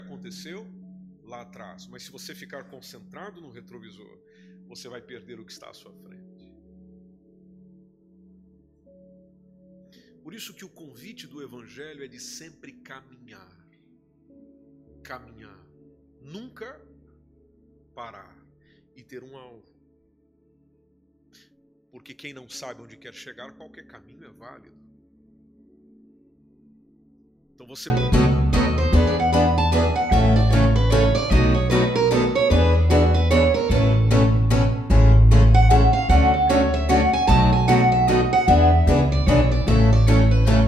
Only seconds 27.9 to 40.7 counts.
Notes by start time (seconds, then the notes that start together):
Already playing: B1
27.97 B4
28.12 C#2 B2 D#3 F#3 A3 B3 D#4 F#4 A4
28.53 D#2 B2 D#3 F#3 A3 B3 D#4 F#4 A4 D#5
28.78 C5
28.92 E2 E3 B3 D4 G#4 B4
29.07 D5
29.20 F#5
29.33 E3 B3 D4 G#4 B4 B5
29.58 A5
29.72 E3 B3 D4 G#4 B4 G#5
29.96 F#5
30.11 A1 C#3 E3 A3 C#4 E4 A4 E5
30.36 D5
30.50 C#3 E3 A3 C#4 E4 A4 C#5
30.76 B4
30.90 C#3 E3 A3 C#4 E4 A4 C#5
31.15 D5
31.30 B1 B2 D#3 F#3 A3 B3 D#4 F#4 A4 D#5
31.54 C#5
31.70 B2 D#3 F#3 A3 B3 D#4 F#4 A4 B4
31.95 A#4
32.11 B2 D#3 F#3 A3 B3 D#4 F#4 A4
32.35 C#5
32.50 E2 E3 B3 D4 G#4 B4
32.75 D4
32.90 E3 B3 D4 F#4 G#4 B4
33.14 B4
33.31 E3 B3 D4 G#4 B4 C#5
33.54 A#4
33.70 A1 B2 E3 A3 C#4 E4 A4 B4
34.11 B2 E3 A3 C#4 E4 A4 B4
34.50 B2 E3 A3 C#4 E4 A4 B4
34.90 A1 C#3 E3 G#3 A3 C#4 E4 G#4 A4
35.31 C#3 E3 G#3 A3 C#4 E4 G#4 A4
35.54 F#5
35.70 C#3 E3 G#3 A3 C#4 E4 G#4 A4 E5
35.93 F5
36.09 D2 D3 F#3 A3 C#4 F#4 A4 F#5
36.34 A4
36.49 D3 F#3 A3 C#4 F#4 A4 C#5
36.74 E5
36.89 D3 F#3 A3 C#4 F#4 A4 F#5
37.13 G#5
37.27 B1 B2 D#3 F#3 A3 B3 D#4 F#4 A4 A5
37.53 G#5
37.68 B2 D#3 F#3 A3 B3 D#4 F#4 A4 F#5
37.92 E5
38.08 B2 D#3 F#3 A3 B3 D#4 F#4 A4 D#5
38.33 F#5
38.48 E2 E3 B3 D4 G#4 B4 E5
38.87 C#2 E3 B3 D4 G#4 B4
39.12 D5
39.27 B1 E3 B3 D4 G#4 B4 C#5
39.52 D5
39.67 A1 C#3 E3 A3 C#4 E4 A4 E5
39.93 D5
40.07 C#3 E3 A3 C#4 E4 A4 C#5
40.31 B4
40.47 C#3 E3 A3 C#4 E4 A4 C#5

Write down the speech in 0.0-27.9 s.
aconteceu lá atrás. Mas se você ficar concentrado no retrovisor, você vai perder o que está à sua frente. Por isso que o convite do evangelho é de sempre caminhar. Caminhar, nunca parar e ter um alvo. Porque quem não sabe onde quer chegar, qualquer caminho é válido. Então você